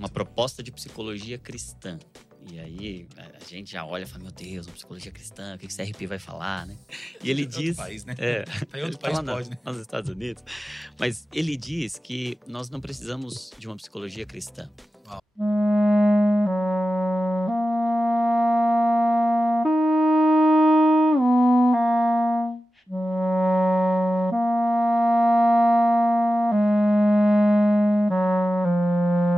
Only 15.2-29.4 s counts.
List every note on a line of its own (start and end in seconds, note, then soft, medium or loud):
15.38 16.48 G#3 medium
16.46 17.49 F#3 soft
17.48 19.64 A#3 medium
19.65 21.20 D#4 medium
21.19 21.75 B3 medium
21.74 22.57 A#3 medium
22.89 24.29 F#3 medium
24.32 26.53 A#3 medium
26.52 28.09 G#3 medium
28.10 28.66 F#3 soft
28.64 29.38 F3 medium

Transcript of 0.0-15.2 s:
Uma proposta de psicologia cristã. E aí a gente já olha e fala, meu Deus, uma psicologia cristã, o que que esse RP vai falar, né? E ele É outro diz. país, né? É, Tá em outro tá país lá na- pode, né? Nos Estados Unidos. Mas ele diz que nós não precisamos de uma psicologia cristã, Uau.